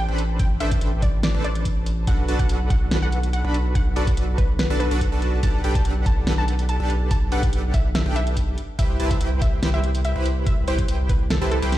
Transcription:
Already playing: G5
0.09 A1 D4 A4 B4 C5 B5
0.18 closed hi-hat
0.39 G5, kick, closed hi-hat
0.60 A1 D4 A4 B4 C5 E5 G5, closed hi-hat
0.71 kick, closed hi-hat
0.81 A1 D4 A4 B4 C5 G5, closed hi-hat
1.02 D5, kick, closed hi-hat
1.23 D5, snare, closed hi-hat
1.35 A1 D4 A4 B4 C5 A5
1.44 D5, closed hi-hat
1.55 closed hi-hat
1.65 kick, closed hi-hat
1.86 closed hi-hat
2.07 B1 D4 F#4 A4 B4 F#5, kick, closed hi-hat
2.28 B1 D4 F#4 A4 B4 A5, closed hi-hat
2.39 F#5, kick, closed hi-hat
2.49 B1 D4 F#4 A4 B4 F#5, closed hi-hat
2.70 F#5, kick, closed hi-hat
2.91 B1 D4 F#4 A4 B4 F#5, snare, closed hi-hat
3.02 F#5
3.12 closed hi-hat
3.23 closed hi-hat
3.33 F#5, closed hi-hat
3.44 B1 D4 F#4 A4 B4 B5
3.54 closed hi-hat
3.75 F#5, kick, closed hi-hat
3.96 B1 D4 F#4 A4 B4 D5 F#5, closed hi-hat
4.07 kick, closed hi-hat
4.17 B1 D4 F#4 A4 B4 F#5, closed hi-hat
4.38 B4, kick, closed hi-hat
4.59 B4, snare, closed hi-hat
4.70 B1 D4 F#4 A4 B4 A5
4.80 B4, closed hi-hat
4.91 B1 D4 F#4 A4 B4 F#5, closed hi-hat
5.01 kick, closed hi-hat
5.12 B1 D4 F#4 A4 B4 A5
5.22 closed hi-hat
5.43 B1 D4 G4 A4 B4 F#5 A5, kick, closed hi-hat
5.64 B1 D4 G4 A4 B4 G5, closed hi-hat
5.75 A5, kick, closed hi-hat
5.85 B1 D4 G4 A4 B4 F#5, closed hi-hat
6.06 A5, kick, closed hi-hat
6.27 B1 D4 G4 A4 B4 F#5, snare, closed hi-hat
6.38 A5
6.48 closed hi-hat
6.59 closed hi-hat
6.69 A5, closed hi-hat
6.80 B1 D4 G4 A4 B4 A5
6.90 closed hi-hat
7.11 A5, kick, closed hi-hat
7.32 B1 D4 G4 A4 B4 F#5, closed hi-hat
7.43 kick, closed hi-hat
7.53 B1 D4 G4 A4 B4 F#5, closed hi-hat
7.74 E5, kick, closed hi-hat
7.95 E5, snare, closed hi-hat
8.06 B1 D4 G4 A4 B4 G5
8.16 E5, closed hi-hat
8.27 closed hi-hat
8.37 kick, closed hi-hat
8.58 closed hi-hat
8.79 C2 E4 G4 B4 C5 E5 G5, kick, closed hi-hat
9.00 C2 E4 G4 B4 C5 A5, closed hi-hat
9.11 E5, kick, closed hi-hat
9.21 C2 E4 G4 B4 C5 G5, closed hi-hat
9.42 E5, kick, closed hi-hat
9.63 C2 E4 G4 B4 C5 G5, snare, closed hi-hat
9.74 E5
9.84 closed hi-hat
9.95 closed hi-hat
10.05 E5, closed hi-hat
10.16 C2 E4 G4 B4 C5 B5
10.26 closed hi-hat
10.46 E5, kick, closed hi-hat
10.68 C2 E4 G4 B4 C5 G5, closed hi-hat
10.79 kick, closed hi-hat
10.88 C2 E4 G4 B4 C5 G5, closed hi-hat
11.09 B4, kick, closed hi-hat
11.30 A4, snare, closed hi-hat
11.41 C2 E4 G4 B4 C5 A5
11.51 A4, closed hi-hat
11.62 C2 E4 G4 B4 C5 G5, closed hi-hat
11.72 snare, closed hi-hat

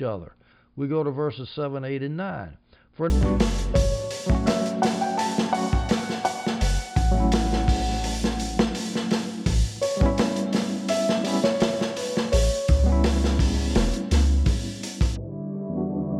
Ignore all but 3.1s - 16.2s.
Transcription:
Already playing: B1 B4
3.21 G3 B3 D4, kick
3.26 F#4
3.40 F#1, snare, open hi-hat
3.58 closed hi-hat
3.74 F#1 C#5, kick, open hi-hat
4.10 open hi-hat
4.26 F#3 A3, kick
4.32 C#4 F#4
4.46 E5, snare, open hi-hat
4.66 closed hi-hat
4.82 F#5, snare, open hi-hat
5.01 G5
5.17 A5, open hi-hat
5.38 snare
5.52 F#3 A3 C#4 F#5, open hi-hat
5.57 F#4
5.73 kick
5.89 snare, open hi-hat
6.09 snare
6.25 F#5, open hi-hat
6.46 snare
6.61 F#1, open hi-hat
6.96 A1, kick, open hi-hat
7.11 F#3 A3
7.17 C#4 E4
7.32 snare, open hi-hat
7.53 snare
7.68 kick, open hi-hat
8.04 open hi-hat
8.24 snare
8.40 open hi-hat
8.59 snare
8.75 open hi-hat
8.95 snare
9.11 snare, open hi-hat
9.46 A1, kick, open hi-hat
9.81 C#5, open hi-hat
9.97 G3 B3
10.01 C#4, kick
10.06 E4
10.18 snare, open hi-hat
10.36 closed hi-hat
10.53 snare, open hi-hat
10.89 E5, open hi-hat
11.09 snare
11.24 G3 B3 C#4, open hi-hat
11.28 E4
11.44 C#5, snare
11.60 snare, open hi-hat
11.81 snare
11.97 B4, open hi-hat
12.17 snare
12.32 A1 C#5, open hi-hat
12.68 C#2, kick, open hi-hat
12.84 G3 B3
12.89 C#4 E4
13.04 snare, open hi-hat
13.24 snare
13.39 kick, open hi-hat
13.75 E1, snare, open hi-hat
13.93 closed hi-hat
14.11 C#2, snare, open hi-hat
14.46 kick, open hi-hat
14.83 open hi-hat
15.01 kick, open hi-hat
15.18 D3 G3 D4 E4 C#6, open hi-hat
15.54 open hi-hat
15.69 E2 G3
15.73 B3 D4 F#4
15.90 open hi-hat
16.08 closed hi-hat

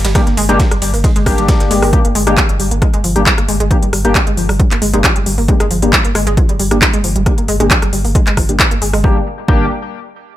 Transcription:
0.05 G1 G3, snare, closed hi-hat, ride
0.15 G3 A#3 D4 G4, kick, cross-stick, snare, closed hi-hat, ride
0.27 G1 A#3, snare, closed hi-hat
0.37 G1 G#3, open hi-hat, ride
0.49 G1 G#3 A#3 D4 G4, closed hi-hat
0.60 G3, kick, snare, closed hi-hat, ride
0.71 G1 G3, cross-stick, closed hi-hat
0.82 G1 G3, open hi-hat, ride
0.94 G1 A#3, open hi-hat
1.04 G#3, kick, closed hi-hat, ride
1.16 G1 G#3, closed hi-hat, ride
1.26 G1 G3 A#3 D4 G4, kick, cross-stick, open hi-hat, ride
1.38 G1 G3, closed hi-hat, ride
1.48 G3, kick, snare, closed hi-hat, ride
1.60 G1 A#3, snare, closed hi-hat
1.71 G1 G#3, open hi-hat, ride
1.82 G1 G#3, cross-stick, open hi-hat
1.93 G3 A#3 D4 G4, kick, closed hi-hat
2.05 G1 A#3, closed hi-hat
2.15 G1 G#3, open hi-hat
2.27 G1 G#3 A#3 D4 G4, cross-stick, closed hi-hat
2.37 F3, kick, clap, closed hi-hat
2.49 G1 G3, closed hi-hat
2.60 G1 G3, open hi-hat
2.71 G1 A#3, closed hi-hat
2.82 G#3, kick, cross-stick, closed hi-hat
2.94 G1 G#3, closed hi-hat
3.04 G1 F3, open hi-hat
3.16 G1 G3 A#3 D4 G4, closed hi-hat
3.26 G3, kick, clap, closed hi-hat
3.38 G1 A#3, cross-stick, closed hi-hat
3.48 G1 G#3, open hi-hat
3.60 G1 G#3, closed hi-hat
3.71 F3 A#3 D4 G4, kick, closed hi-hat
3.82 G1 G3, closed hi-hat
3.93 G1 G3, cross-stick, open hi-hat
4.05 G1 A#3 D4 G4, closed hi-hat
4.15 G#3, kick, clap, closed hi-hat
4.27 G1 G#3, closed hi-hat
4.37 G1 F3, open hi-hat
4.49 G1 G3, cross-stick, open hi-hat
4.60 G3, kick, closed hi-hat
4.71 G1 A#3, clap, closed hi-hat
4.82 G1 G#3, open hi-hat
4.93 G1 G#3 A#3 D4 G4, closed hi-hat
5.04 F3, kick, cross-stick, clap, closed hi-hat
5.16 G1 G3, closed hi-hat
5.26 G1 G3, open hi-hat
5.38 G1 A#3, open hi-hat
5.48 G#3 A#3 D4 G4, kick, closed hi-hat
5.60 G1 G#3, cross-stick, closed hi-hat
5.71 G1 F3, open hi-hat
5.82 G1 G3 A#3 D4 G4, closed hi-hat
5.93 G3, kick, clap, closed hi-hat
6.05 G1 A#3, closed hi-hat
6.15 G1 G#3, cross-stick, open hi-hat
6.27 G1 G#3, closed hi-hat
6.37 F3, kick, closed hi-hat
6.49 G1 G3, closed hi-hat
6.59 G1 G3, open hi-hat
6.71 G1 A#3 D4 G4, cross-stick, closed hi-hat
6.82 G#3, kick, clap, closed hi-hat
6.93 G1 G#3, closed hi-hat
7.04 G1 F3, open hi-hat
7.16 G1 G3, closed hi-hat
7.26 G3 A#3 D4 G4, kick, cross-stick, closed hi-hat
7.38 G1 A#3, closed hi-hat
7.48 G1 G#3, open hi-hat
7.60 G1 G#3 A#3 D4 G4, closed hi-hat
7.71 F3, kick, clap, closed hi-hat
7.82 G1 G3, cross-stick, closed hi-hat
7.93 G1 G3, open hi-hat
8.05 G1 A#3, open hi-hat
8.15 G#3, kick, closed hi-hat
8.27 G1 G#3, clap, closed hi-hat
8.37 G1 F3, kick, cross-stick, open hi-hat
8.49 G1 G3 A#3 D4 G4, closed hi-hat
8.60 G3, kick, clap, closed hi-hat
8.71 G1 A#3, closed hi-hat
8.82 G1 G#3, open hi-hat
8.93 G1 G#3, cross-stick, open hi-hat
9.04 G1 G3 A#3 D4 G4, kick
9.48 G1 G3 A#3 D4 G4, kick

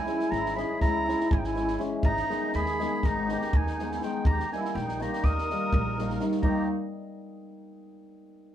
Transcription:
Already playing: E4 G#5
0.05 E3 G#3 C#4 E4, snare
0.19 snare
0.31 G#1 E4 A#5, snare
0.46 snare
0.55 E3 G#3 C#4 E4 G#4 B5, snare
0.81 C#2 E4 A#5, kick, snare
1.06 E3 G#3 C#4 E4, snare
1.20 snare
1.31 G#1 E4 G#5, kick
1.38 D#4 G5
1.44 E4 G#5, snare
1.55 E3 G#3 C#4 E4, snare
1.68 snare
1.78 E3 G#3 C#4 E4, snare
2.03 G#1 D#4 A#5, kick
2.17 snare
2.28 D#3 G#3 B3 D#4, snare
2.53 D#2 B5, snare
2.57 G#4
2.66 snare
2.79 D#3 G#3 B3 D#4, snare
3.03 G#1 A#5, kick, snare
3.07 D#4
3.29 D#3 G#3 B3 D#4 A#5, snare
3.33 G4
3.41 snare
3.53 D#2 G#5, kick
3.58 D#4
3.67 snare
3.79 D#3 G#3 B3 D#4, snare
3.92 G#5, snare
3.96 E4
4.02 D#3 G#3 B3 D#4 G5, snare
4.07 D#4
4.25 D#2 A#5, kick
4.29 G4
4.40 snare
4.52 D#3 G3 A#3 D#4 E4 G#5, snare
4.65 snare
4.75 A#1 G5, snare
4.80 D#4
4.89 snare
5.00 D#3 G3 A#3 D#4 A#5, snare
5.06 G4
5.13 snare
5.24 D#2 A#4 D#6, kick, snare
5.38 snare
5.50 D#3 G3 A#3 D#4, snare
5.73 A#1, kick
5.98 D#3 G3 A#3 D#4, snare
6.10 snare
6.20 D#3 G3 A#3 D#4, snare
6.32 snare
6.42 D#2 D#3 G3 A#3 D#4 G4 A#5, kick

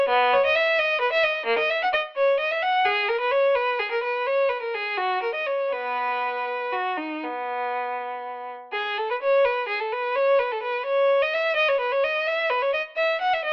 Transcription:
0.09 B3
0.33 C#5
0.46 D#5
0.55 E5
0.79 D#5
1.01 B4
1.13 E5
1.23 D#5
1.46 A#3
1.59 D#5
1.70 E5
1.83 F#5
1.93 D#5
2.16 C#5
2.40 D#5
2.51 E5
2.63 F#5
2.85 G#4
3.08 A#4
3.21 B4
3.32 C#5
3.55 B4
3.79 G#4
3.91 A#4
4.04 B4
4.27 C#5
4.49 B4
4.62 A#4
4.74 G#4
4.98 F#4
5.23 A#4
5.35 D#5
5.47 C#5
5.72 B3 B4
6.72 F#4
6.98 D#4
7.24 B3
8.73 G#4
8.98 A4
9.11 B4
9.22 C#5
9.45 B4
9.68 G#4
9.80 A4
9.92 B4
10.16 C#5
10.39 B4
10.52 A4
10.63 B4
10.86 C#5
11.22 D#5
11.34 E5
11.56 D#5
11.68 C#5
11.80 B4
11.92 C#5
12.04 D#5
12.27 E5
12.50 B4
12.62 C#5
12.73 D#5
12.97 E5
13.21 F#5
13.34 E5
13.45 D#5

